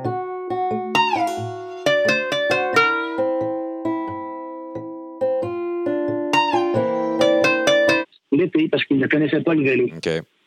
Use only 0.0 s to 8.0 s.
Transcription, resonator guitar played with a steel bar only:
0.95 1.18 A#5 medium
1.18 1.82 F5 medium
1.86 2.07 D5 medium
2.08 2.29 C5 medium
2.32 2.52 D5 medium
2.51 2.73 C5 medium
2.76 3.18 A#4 medium
6.33 6.55 A#5 loud
6.55 7.19 G5 medium
7.21 7.42 D5 medium
7.44 7.65 C5 medium
7.67 7.88 D5 medium
7.89 8.05 C5 medium

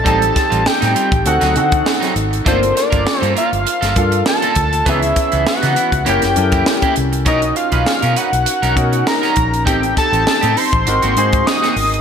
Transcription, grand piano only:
0.06 1.00 C4 medium
0.06 1.01 D#4 medium
0.06 1.01 G4 medium
0.06 1.01 A4 medium
1.25 1.50 C4 medium
1.25 1.50 D#4 medium
1.25 1.50 F#4 medium
1.25 1.51 A4 medium
1.56 2.28 C4 medium
1.56 2.28 D#4 medium
1.56 2.28 F#4 medium
1.56 2.28 A4 medium
2.46 2.53 A3 soft
2.46 3.41 D4 medium
2.46 3.41 F4 medium
2.46 3.41 A4 medium
2.52 3.44 A#3 medium
3.96 4.68 A#3 medium
3.96 4.68 D4 medium
3.96 4.68 F4 medium
3.96 4.69 A4 medium
4.86 5.81 B3 medium
4.86 5.81 C#4 medium
4.86 5.81 E4 medium
4.86 5.82 G#4 medium
6.06 6.31 C#4 medium
6.06 6.31 E4 medium
6.06 6.31 G4 medium
6.06 6.31 A#4 medium
6.36 7.08 C#4 medium
6.36 7.08 E4 medium
6.36 7.08 G4 medium
6.36 6.44 A4 medium
6.44 7.12 A#4 medium
7.26 8.21 C#4 medium
7.26 8.21 D#4 medium
7.26 8.21 F#4 medium
7.26 8.22 A#4 medium
8.76 9.48 C#4 medium
8.76 9.48 D#4 medium
8.76 9.48 F#4 medium
8.76 9.49 A#4 medium
9.66 10.61 C4 medium
9.66 10.62 D#4 medium
9.66 10.62 G4 medium
9.66 10.62 A4 medium
10.87 11.12 C4 medium
10.87 11.12 D#4 medium
10.87 11.12 F#4 medium
10.87 11.12 A#4 medium
11.17 11.89 C4 medium
11.17 11.89 D#4 medium
11.17 11.89 F#4 medium
11.17 11.89 G#4 medium

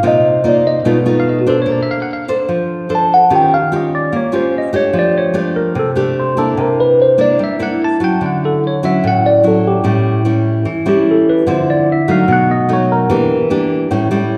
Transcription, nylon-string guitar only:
0.03 0.83 C3 medium
0.03 0.41 A#3 medium
0.03 0.41 D#4 medium
0.03 0.41 F4 medium
0.44 0.83 A#3 medium
0.44 0.84 D#4 medium
0.44 0.84 F4 medium
0.85 1.65 B2 medium
0.85 0.97 A3 medium
0.85 0.97 D#4 medium
0.85 0.98 F4 medium
1.06 1.43 A3 medium
1.06 1.43 D#4 medium
1.06 1.43 F4 medium
1.46 2.25 D4 medium
1.46 2.25 A4 medium
1.46 2.25 C5 medium
1.66 2.46 A#3 medium
2.28 2.86 D4 medium
2.28 2.86 A4 medium
2.28 2.87 C5 medium
2.49 3.28 F3 medium
2.89 3.16 D4 soft
2.89 3.16 A4 medium
2.89 3.16 C5 medium
3.30 4.10 D#3 medium
3.30 3.57 C#4 medium
3.30 3.57 F4 medium
3.30 3.57 G4 medium
3.72 4.12 C#4 medium
3.72 4.12 F4 medium
3.72 4.13 G4 medium
4.13 4.92 A#3 medium
4.32 4.70 C#4 medium
4.32 4.70 F4 medium
4.32 4.70 G4 medium
4.73 5.33 A3 medium
4.73 5.33 D4 medium
4.73 5.34 G4 medium
4.93 5.73 F3 medium
5.34 5.75 A3 soft
5.34 5.75 D4 medium
5.34 5.75 G4 medium
5.75 6.55 C3 medium
5.96 6.33 A3 medium
5.96 6.33 D4 medium
5.96 6.34 G4 medium
6.37 7.15 A#3 medium
6.37 7.15 D4 medium
6.37 7.16 E4 medium
6.57 7.37 C3 medium
7.18 7.56 A#3 medium
7.18 7.56 D4 medium
7.18 7.56 E4 medium
7.39 8.19 G3 medium
7.59 7.97 A#3 medium
7.59 7.97 D4 medium
7.59 7.97 E4 medium
8.00 8.58 F#3 medium
8.00 8.58 C#4 medium
8.00 8.58 E4 medium
8.21 9.00 D3 medium
8.83 9.40 F#3 medium
8.83 9.41 C#4 medium
8.83 9.41 E4 medium
9.04 9.82 A2 medium
9.44 9.81 F#3 medium
9.44 9.81 C#4 medium
9.44 9.81 E4 medium
9.84 10.63 A2 medium
9.84 10.21 G3 medium
9.84 10.22 C#4 medium
9.84 10.22 E4 medium
10.25 10.65 G3 medium
10.25 10.66 C#4 medium
10.25 10.66 E4 medium
10.65 11.45 E3 medium
10.86 11.44 G3 medium
10.86 11.44 C#4 medium
10.86 11.44 E4 medium
11.47 12.26 D3 medium
11.47 11.87 F3 medium
11.47 11.88 C4 medium
11.47 11.88 E4 medium
12.08 12.66 F#3 medium
12.08 12.66 A3 medium
12.08 12.66 D#4 medium
12.28 13.08 B2 medium
12.69 13.07 F#3 medium
12.69 13.07 A3 medium
12.69 13.07 D#4 medium
13.10 13.89 E3 medium
13.10 13.36 A#3 medium
13.10 13.37 D4 medium
13.10 13.37 G4 medium
13.50 13.90 A#3 medium
13.50 13.90 D4 medium
13.50 13.90 G4 medium
13.91 14.37 A2 medium
13.91 14.08 G3 medium
13.91 14.09 C#4 medium
13.91 14.09 E4 medium
14.11 14.37 G3 medium
14.11 14.37 C#4 medium
14.11 14.37 E4 medium

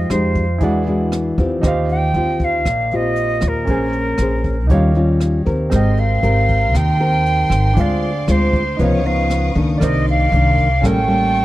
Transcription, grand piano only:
0.00 0.58 F4 soft
0.00 0.60 D#5 soft
0.00 0.61 G5 medium
0.58 1.60 E4 soft
0.58 1.61 G#4 soft
0.63 1.62 D5 soft
0.63 1.63 F#5 soft
1.62 3.63 D#4 medium
1.62 3.64 G4 soft
1.62 3.65 C5 soft
1.68 3.66 F5 medium
3.65 4.67 C#4 soft
3.65 4.68 A#4 soft
3.69 4.69 C5 soft
3.69 4.70 G#5 medium
4.67 5.69 D#4 soft
4.67 5.70 G4 soft
4.67 5.71 C#5 soft
4.74 5.72 F5 medium
5.70 7.72 C4 soft
5.74 7.74 A#4 soft
5.74 7.75 G5 soft
7.74 8.75 D4 soft
7.74 8.76 G#4 soft
7.74 8.77 C5 soft
7.80 8.79 F5 medium
8.77 9.78 D#4 soft
8.77 9.79 B4 soft
8.81 9.80 C#5 soft
8.81 9.81 F5 soft
9.78 10.81 A#4 soft
9.78 10.80 D5 soft
9.82 10.83 D#4 medium
9.82 10.82 C5 soft
10.81 11.45 C#4 soft
10.81 11.45 A4 soft
10.85 11.45 A#4 soft
10.85 11.45 G5 soft

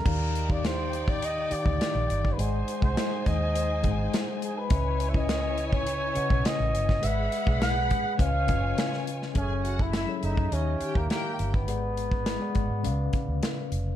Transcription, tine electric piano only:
0.05 0.41 D#3 medium
0.05 0.41 D#4 medium
0.05 0.41 G4 medium
0.05 0.42 D5 medium
0.05 0.42 F5 medium
0.48 1.32 D#3 medium
0.48 1.32 D#4 medium
0.48 1.33 G4 medium
0.48 1.33 D5 medium
0.48 1.33 F5 medium
1.50 2.22 D#3 medium
1.50 2.22 D#4 medium
1.50 2.22 G4 medium
1.50 2.23 D5 medium
1.50 2.23 F5 medium
2.37 2.73 G#3 medium
2.37 2.74 G#4 medium
2.37 2.74 C5 medium
2.37 2.74 D#5 medium
2.37 2.75 F#5 medium
2.81 3.64 G#3 medium
2.81 3.65 G#4 medium
2.81 3.65 C5 medium
2.81 3.65 D#5 medium
2.81 3.66 F#5 medium
3.83 4.54 G#3 medium
3.83 4.54 G#4 medium
3.83 4.55 C5 medium
3.83 4.55 D#5 medium
3.83 3.91 F#5 medium
3.91 4.59 G#5 medium
4.69 5.06 C#3 medium
4.69 5.06 C#4 medium
4.69 5.06 B4 medium
4.69 5.06 D#5 medium
4.69 5.07 E5 medium
5.13 5.96 C#3 medium
5.13 5.97 C#4 medium
5.13 5.98 E4 medium
5.13 5.97 B4 medium
5.13 5.97 D#5 medium
6.14 6.86 C#3 medium
6.14 6.87 C#4 medium
6.14 6.87 B4 medium
6.14 6.87 D#5 medium
6.14 6.88 F#5 medium
7.01 7.38 G#3 medium
7.01 7.38 G#4 medium
7.01 7.38 B4 medium
7.01 7.39 D5 medium
7.01 7.39 F#5 medium
7.45 8.19 G#3 medium
7.45 8.19 G#4 medium
7.45 8.18 B4 medium
7.45 8.20 D5 medium
7.45 8.20 F#5 medium
8.18 8.42 C#3 medium
8.18 8.43 C#4 medium
8.18 8.43 B4 medium
8.18 8.43 D#5 medium
8.18 8.44 F5 medium
8.47 9.19 C#3 medium
8.47 9.19 C#4 medium
8.47 9.19 B4 medium
8.47 9.20 D#5 medium
8.47 9.20 F5 medium
9.34 9.94 F#3 medium
9.34 9.94 C#4 medium
9.34 9.95 G#4 medium
9.34 9.95 A4 medium
9.34 9.95 E5 medium
10.07 10.19 F#3 medium
10.07 10.20 C#4 medium
10.07 10.20 G#4 medium
10.07 10.20 A4 medium
10.07 10.21 C#5 medium
10.21 10.51 F#3 medium
10.21 10.51 C#4 medium
10.21 10.51 G#4 medium
10.21 10.52 A4 medium
10.21 10.52 E5 medium
10.51 11.46 D#3 medium
10.51 11.47 D#4 medium
10.51 11.47 G4 medium
10.51 11.47 C#5 medium
10.51 11.47 E5 medium
11.67 12.27 G#3 medium
11.67 12.27 G#4 medium
11.67 12.27 B4 medium
11.67 12.28 D5 medium
11.67 12.28 F#5 medium
12.40 12.52 G#3 medium
12.40 12.52 G#4 medium
12.40 12.52 B4 medium
12.40 12.53 D5 medium
12.40 12.53 F#5 medium
12.54 12.84 G#3 medium
12.54 12.84 G#4 medium
12.54 12.83 B4 medium
12.54 12.83 D5 medium
12.54 12.85 F#5 medium
12.83 13.78 C#3 medium
12.83 13.79 C#4 medium
12.83 13.79 B4 medium
12.83 13.79 D5 medium
12.83 13.79 F5 loud

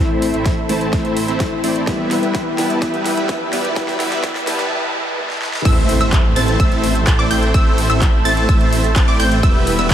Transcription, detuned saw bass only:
0.00 0.31 A1 medium
0.34 0.67 A1 medium
0.69 0.91 A1 loud
0.93 1.26 A1 medium
1.28 1.61 A1 medium
1.64 1.85 A1 loud
1.87 2.20 E1 loud
2.23 2.56 E1 loud
2.58 2.80 E1 medium
2.82 3.15 E1 medium
3.17 3.50 E1 medium
3.53 3.74 E1 medium
3.76 4.09 E1 loud
4.12 4.45 E1 loud
4.47 4.69 E1 medium
5.65 5.98 A1 medium
6.01 6.34 A1 loud
6.36 6.57 A1 medium
6.60 7.05 A1 loud
7.07 7.16 A1 medium
7.19 7.28 A1 medium
7.31 7.52 A1 loud
7.54 7.87 A1 loud
7.90 8.23 A1 loud
8.25 8.46 A1 medium
8.49 8.94 A1 medium
8.96 9.05 A1 medium
9.08 9.17 A1 medium
9.20 9.41 A1 loud
9.43 9.76 E1 loud
9.79 9.94 E1 loud

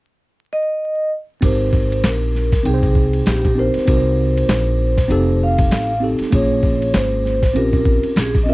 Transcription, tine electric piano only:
1.41 2.50 C4 medium
1.41 2.51 D#4 medium
1.41 2.52 G4 medium
1.45 2.52 A#4 medium
2.63 3.46 C4 medium
2.63 3.47 D#4 medium
2.63 2.74 A#4 medium
2.63 3.47 G5 medium
2.74 3.51 C5 medium
3.55 3.83 C4 medium
3.55 3.84 D#4 medium
3.55 3.85 G4 medium
3.55 3.85 A#4 medium
3.85 4.95 C4 medium
3.85 4.96 D#4 medium
3.85 4.96 F#4 medium
3.90 4.97 A#4 medium
5.08 5.91 C4 medium
5.08 5.91 D#4 medium
5.08 5.92 G4 medium
5.08 5.93 A4 medium
6.00 6.28 C4 medium
6.00 6.29 D#4 medium
6.00 6.29 G4 medium
6.00 6.30 A4 medium
6.30 7.40 A#3 medium
6.30 7.41 C#4 medium
6.30 7.41 F4 medium
6.35 7.42 G#4 medium
7.54 8.36 C4 medium
7.54 8.37 C#4 medium
7.54 8.37 F4 medium
7.58 8.38 G4 medium
8.46 8.54 C4 medium
8.46 8.54 C#4 medium
8.46 8.54 F4 medium
8.50 8.54 A#4 medium

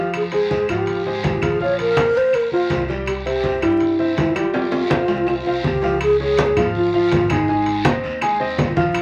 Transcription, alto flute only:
0.00 0.11 G4 medium
0.16 0.22 G#4 medium
0.34 0.67 G#4 medium
0.71 1.21 G4 medium
1.25 1.45 G4 medium
1.43 1.61 G#4 medium
1.62 1.79 C#5 loud
1.80 2.19 A#4 loud
2.17 2.37 C5 loud
2.35 2.52 A#4 loud
2.53 2.87 F4 medium
3.08 3.14 G4 medium
3.26 3.60 G4 medium
3.63 4.14 E4 medium
4.19 4.35 E4 medium
4.37 5.62 F4 medium
5.65 5.99 G4 medium
6.02 6.19 G#4 loud
6.21 6.72 G#4 loud
6.76 7.33 F4 medium
7.32 7.86 D#4 medium

